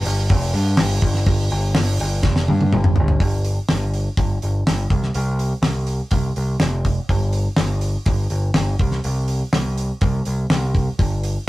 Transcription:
0.05 G1, open hi-hat
0.29 F1, kick, open hi-hat
0.53 G2, open hi-hat
0.77 G1, snare, open hi-hat
1.01 G1, kick, open hi-hat
1.14 snare
1.26 G1, kick, open hi-hat
1.50 G1, open hi-hat
1.75 G1, snare, open hi-hat
1.99 G1, open hi-hat
2.23 F1, kick, snare
2.36 snare
2.48 G2, high tom
2.61 high tom
2.73 G1, mid tom
2.84 mid tom
2.96 G1, floor tom
3.08 floor tom
3.20 G1, kick, open hi-hat
3.45 open hi-hat
3.69 G1, snare, open hi-hat
3.94 open hi-hat
4.17 G1, kick, open hi-hat
4.42 G1, open hi-hat
4.67 G1, snare, open hi-hat
4.90 C2, kick, open hi-hat
5.03 snare
5.14 C2, open hi-hat
5.39 open hi-hat
5.62 C2, snare, open hi-hat
5.87 open hi-hat
6.11 C2, kick, open hi-hat
6.36 C2, open hi-hat
6.60 F1, snare, open hi-hat
6.85 kick, open hi-hat
7.09 G1, kick, open hi-hat
7.33 open hi-hat
7.57 G1, snare, open hi-hat
7.81 open hi-hat
8.06 G1, kick, open hi-hat
8.30 G1, open hi-hat
8.54 G1, snare, open hi-hat
8.79 C2, kick, open hi-hat
8.91 snare
9.04 C2, open hi-hat
9.28 open hi-hat
9.53 C2, snare, open hi-hat
9.78 open hi-hat
10.01 C2, kick, open hi-hat
10.25 C2, open hi-hat
10.50 C2, snare, open hi-hat
10.75 kick, open hi-hat
10.99 G1, kick, open hi-hat
11.24 open hi-hat

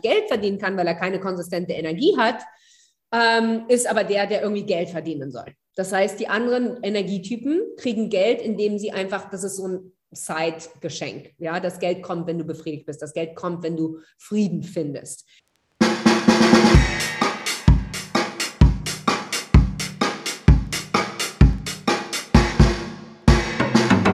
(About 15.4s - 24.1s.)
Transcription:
15.81 snare
16.06 snare
16.28 snare
16.40 snare
16.52 snare
16.64 snare
16.74 kick, crash
17.00 closed hi-hat
17.21 cross-stick
17.46 closed hi-hat
17.68 kick
17.93 closed hi-hat
18.15 cross-stick
18.40 closed hi-hat
18.61 kick
18.86 closed hi-hat
19.07 cross-stick
19.32 closed hi-hat
19.54 kick
19.79 closed hi-hat
20.01 cross-stick
20.26 closed hi-hat
20.48 kick
20.72 closed hi-hat
20.94 cross-stick
21.19 closed hi-hat
21.41 kick
21.66 closed hi-hat
21.88 cross-stick
22.13 closed hi-hat
22.34 kick, snare, crash
22.59 kick, snare
23.28 kick, snare, crash
23.60 mid tom
23.74 snare
23.90 floor tom
24.05 floor tom

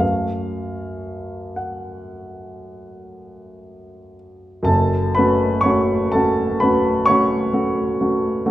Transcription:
Already playing: F#2
0.00 A3 C#4 A4 F5
1.56 F#5
4.63 F#1 F#2 A4 A5
5.15 A3 C#4 B4 B5
5.19 F#4
5.61 C#5 C#6
5.65 A3 C#4 F#4
6.12 A3 C#4 F#4 A4 A5
6.60 A3 C#4 B4 B5
6.64 F#4
7.06 A3 F#4 C#5 C#6
7.10 C#4
7.53 A3 C#4 F#4
8.01 A3 C#4 F#4
8.46 A3 C#4 F#4

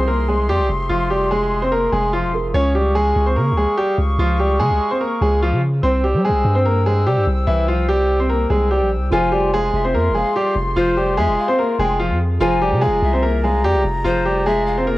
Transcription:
Already playing: C2 F3 F4 G#4 C5 E5 C6
0.07 A#3 A#4
0.28 G#3 G#4
0.49 F2 G3 G4
0.59 C2
0.69 F1
0.89 F1 F3 F4
1.10 G3 G4
1.31 G#3 G#4
1.62 C4 C5
1.72 A#3 A#4
1.92 F1 G#3 G#4
2.13 F3 F4
2.23 E1
2.33 F3 F4 G#4 A#4
2.39 F1
2.54 C#2 C#4 G#4 C#5 F5 C#6
2.75 G3 G4
2.95 G#3 G#4
3.16 C#2
3.26 C4 C5
3.36 C#3 A#3 A#4
3.52 C#2
3.57 G#3 G#4
3.77 G3 G4
3.98 C#2
4.19 C#2 F3 F4
4.39 G3 G4
4.60 C#3 G#3 G#4
4.70 C#2
4.91 C4 C5
5.01 A#3 A#4
5.21 C#2 G#3 G#4
5.43 F3 F4
5.52 C#3
5.83 C2 C4 C5 G5 E6
6.04 G3 G4
6.14 G3
6.25 G#3 G#4
6.29 C2
6.45 G2
6.55 C4 C5
6.65 A#3 A#4
6.86 G#3 G#4
7.06 C3 G3 G4
7.17 G2
7.27 C2
7.47 C2 E3 E4
7.68 F3 F4
7.89 G3 G4
8.20 C4 C5
8.29 A#3 A#4
8.50 C2 G#3 G#4
8.71 G3 G4
8.81 A#1
8.96 C2
9.10 F1 F3 F4 G#4 C5 G#5 C6
9.32 G3 G4
9.53 G#3 G#4 F5
9.73 F1 E5
9.84 C4 C5
9.94 F2 A#3 A#4
10.09 F1
10.15 G#3 G#4 F5
10.36 G3 G4
10.56 F1
10.76 F1 F3 F4 C5
10.97 G3 G4
11.17 F2 G#3 G#4 E5
11.27 F1
11.38 F5
11.48 C4 C5
11.59 A#3 A#4
11.79 F1 G#3 G#4 G5
11.99 F3 F4
12.10 F2
12.39 F1 F3 F4 G#4 C5 G#5 A#5
12.62 G3 G4
12.71 C3
12.81 G#3 G#4 F5
12.87 F1
13.02 C2 E5
13.13 C4 C5
13.23 A#3 A#4
13.43 G#3 G#4 F5
13.64 F2 G3 G4
13.74 C2
13.84 F1
14.04 F1 F3 F4 C5
14.26 G3 G4
14.46 G#3 G#4 E5
14.66 F5
14.78 C4 C5
14.87 A#3 A#4

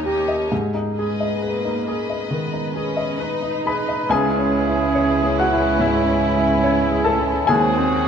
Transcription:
Already playing: D#2 D#4
0.05 A#3 G4 C#5 D#5
0.28 D#5
0.50 G#2 G#4
0.74 D#4
0.95 G#3 G#4 B4 D#5
1.20 D#5
1.39 A#3 B4
1.65 D#4
1.87 G#4 B4 D#5
2.10 D#5
2.30 D#3 B3
2.53 D#4
2.74 C#4 G#4 B4 D#5
2.97 D#5
3.19 D#4 B4
3.42 D#4
3.65 G#4 B4 D#5 B5
3.88 D#5
4.09 C#2 C#3 E3 G#3 C#4 E4 G#4 C#5 G#5
4.38 C#4
4.67 E4
4.95 C#5
5.23 G#4
5.38 F#4 F#5
5.52 E4
5.79 G#2 E4 E5
6.07 C#4
6.35 E4
6.64 C#5
6.92 G#4
7.04 A4 A5
7.19 E4
7.47 D#2 D#3 F#3 C4 F#4 G#4 C5 G#5
7.77 C4

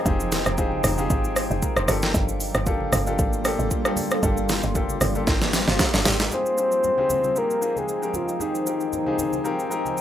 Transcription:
Already playing: F3 G#3 C4 D#4 F4 G4 G#4 A#4 G5
0.05 F1 C4 D#4 F4 G4 G#4, kick, low conga, shaker
0.20 shaker
0.32 snare, open hi-hat, shaker
0.46 F1, cross-stick, shaker
0.57 C4 D#4 F4 G4 G#4, kick, low conga, shaker
0.72 high conga
0.84 F1, cross-stick, open hi-hat, high conga, low conga, shaker
0.98 C4 D#4 F4 G4 G#4, high conga, shaker
1.10 G#1, kick, shaker
1.24 shaker
1.36 G4 C5, cross-stick, open hi-hat, shaker
1.50 F1 D#4 G#4, high conga, shaker
1.62 F4 A#4, kick, shaker
1.76 F1 G4 C5, cross-stick, shaker
1.88 G1 G3 A#3 D4 F4 G4 A4, cross-stick, open hi-hat, high conga, low conga, shaker
2.02 snare, shaker
2.14 G1, kick, low conga, shaker
2.29 shaker
2.40 open hi-hat, shaker
2.54 G1, cross-stick, shaker
2.66 A#3 D4 F4 G4 A4, kick, low conga, shaker
2.80 high conga
2.92 G1, cross-stick, open hi-hat, high conga, low conga, shaker
3.06 A#3 D4 F4 G4 A4, high conga, shaker
3.19 G#1, kick, shaker
3.33 shaker
3.44 A#3 D4 F4 G4 A4, cross-stick, open hi-hat, shaker
3.59 G#1, high conga, shaker
3.71 kick, shaker
3.85 A#3 D4 F4 G4 A4, cross-stick, shaker
3.96 G4, open hi-hat, high conga, low conga, shaker
4.11 cross-stick, shaker
4.23 G1 A#3 D4 F4 G4 A4, kick, low conga, shaker
4.37 shaker
4.49 snare, open hi-hat, shaker
4.63 G1, shaker
4.74 A#3 D4 F4 G4 A4, kick, low conga, shaker
4.89 high conga, shaker
5.01 G1, cross-stick, open hi-hat, high conga, low conga, shaker
5.15 A#3 D4 F4 G4 A4, high conga, shaker
5.27 G#1, kick, snare, shaker
5.42 snare, shaker
5.53 D5 G5, snare, open hi-hat, shaker
5.68 G1 C5 F5, snare, high conga, shaker
5.79 A#4 E5, kick, snare, shaker
5.94 G1 A4 D5, snare, shaker
6.05 G#1 G4 C5, snare, open hi-hat, high conga, low conga, shaker
6.20 F4 A#4, snare, shaker
6.31 F3 G#3 C4 D#4 F4 G4 G#4 C5 G5, low conga, shaker
6.46 shaker
6.58 C4 D#4 F4 G4 G#4, shaker
6.72 shaker
6.84 low conga, shaker
6.98 C4 D#4 F4 G4 G#4, high conga
7.10 high conga, low conga, shaker
7.24 high conga, shaker
7.35 C4 D#4 F4 G4 A#4, shaker
7.50 shaker
7.61 C4 D#4 F4 G4 G#4, shaker
7.76 G#4, high conga, shaker
7.88 shaker
8.02 C4 D#4 F4 G4 A#4, shaker
8.14 F4, high conga, low conga, shaker
8.28 shaker
8.40 C4 D#4 F4 G4 G#4, low conga, shaker
8.55 shaker
8.66 C4 D#4 F4 G4 A#4, shaker
8.80 shaker
8.93 low conga, shaker
9.06 C4 D#4 F4 G4 G#4, high conga
9.19 high conga, low conga, shaker
9.33 high conga, shaker
9.44 C4 D#4 F4 G4 A#4, shaker
9.59 shaker
9.70 C4 D#4 F4 G4 A#4 A#5, shaker
9.85 G#5, high conga, shaker
9.97 G5, shaker

